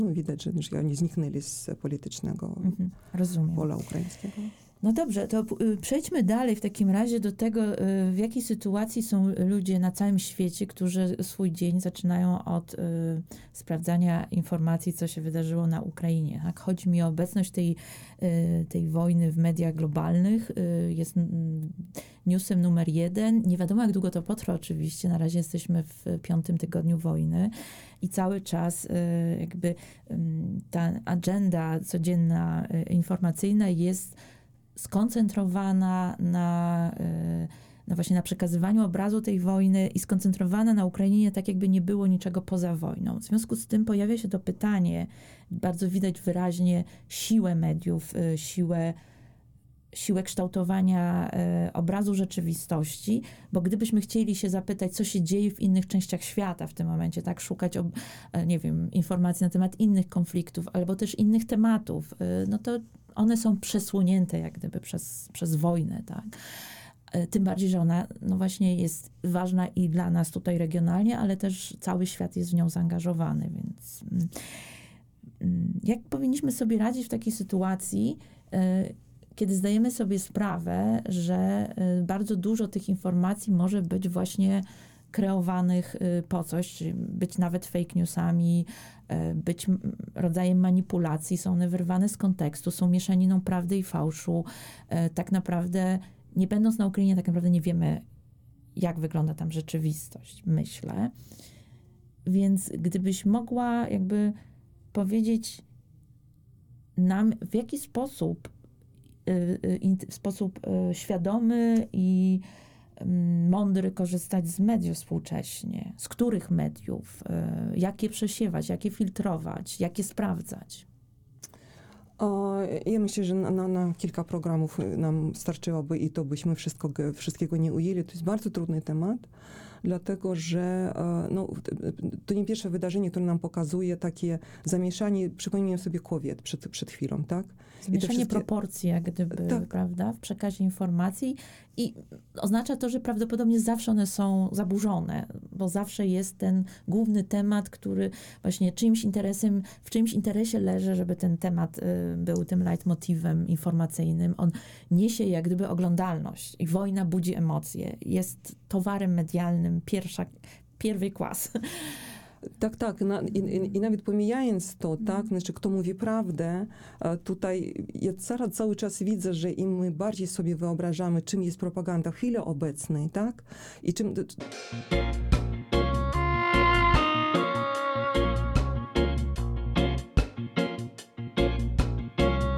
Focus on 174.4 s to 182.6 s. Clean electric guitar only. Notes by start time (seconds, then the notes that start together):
174.91 F3 A#3 C#4 F4
175.73 F3 A#3 C#4 F4
175.93 muted clean electric guitar stroke
176.53 F3 A#3 C#4 F4
177.34 F3 A#3 C#4 F4
178.14 F3 A#3 C#4 F4
178.95 F3 A#3 C#4 F4
179.76 F3 A#3 C#4 F4
180.57 F3 A#3 C#4 F4
181.37 F3 A#3 C#4 F4
182.18 F3 A#3 C#4 F4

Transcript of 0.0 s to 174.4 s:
No widać, że, że oni zniknęli z politycznego mhm, pola ukraińskiego. No dobrze, to y, przejdźmy dalej w takim razie do tego, y, w jakiej sytuacji są ludzie na całym świecie, którzy swój dzień zaczynają od y, sprawdzania informacji, co się wydarzyło na Ukrainie. Tak? Chodzi mi o obecność tej, tej wojny w mediach globalnych. Jest newsem numer jeden. Nie wiadomo, jak długo to potrwa oczywiście. Na razie jesteśmy w piątym tygodniu wojny i cały czas jakby ta agenda codzienna informacyjna jest skoncentrowana na, e, na właśnie na przekazywaniu obrazu tej wojny i skoncentrowana na Ukrainie, tak jakby nie było niczego poza wojną. W związku z tym pojawia się to pytanie, bardzo widać wyraźnie siłę mediów, e, siłę siłę kształtowania e, obrazu rzeczywistości, bo gdybyśmy chcieli się zapytać, co się dzieje w innych częściach świata w tym momencie, tak, szukać, ob, nie wiem, informacji na temat innych konfliktów albo też innych tematów, no to one są przesłonięte jak gdyby przez, przez wojnę, tak. E, tym bardziej, że ona no właśnie jest ważna i dla nas tutaj regionalnie, ale też cały świat jest w nią zaangażowany, więc mm, mm, jak powinniśmy sobie radzić w takiej sytuacji, e, kiedy zdajemy sobie sprawę, że e, bardzo dużo tych informacji może być właśnie kreowanych y, po coś, być nawet fake newsami, y, być rodzajem manipulacji, są one wyrwane z kontekstu, są mieszaniną prawdy i fałszu. Y, tak naprawdę, nie będąc na Ukrainie, tak naprawdę nie wiemy, jak wygląda tam rzeczywistość, myślę. Więc gdybyś mogła jakby powiedzieć nam, w jaki sposób, w sposób świadomy i mądry korzystać z mediów współcześnie, z których mediów, jakie przesiewać, jakie filtrować, jakie sprawdzać. Ja myślę, że na, na, kilka programów nam starczyłoby i to byśmy wszystko, wszystkiego nie ujęli. To jest bardzo trudny temat dlatego że e, no, to nie pierwsze wydarzenie, które nam pokazuje takie zamieszanie, przypomniałem sobie kobiet przed, przed chwilą, tak? Zamieszanie wszystkie... proporcji, jak gdyby, tak. prawda, w przekazie informacji i oznacza to, że prawdopodobnie zawsze one są zaburzone, bo zawsze jest ten główny temat, który właśnie czyimś interesem, w czyimś interesie leży, żeby ten temat y, był tym leitmotivem informacyjnym. On niesie jak gdyby oglądalność i wojna budzi emocje. Jest towarem medialnym pierwsza, pierwszej klas. Tak, tak. Na, i, i, nawet pomijając to, tak, znaczy kto mówi prawdę, tutaj ja cały, cały czas widzę, że im my bardziej sobie wyobrażamy, czym jest propaganda w chwili obecnej, tak, i czym,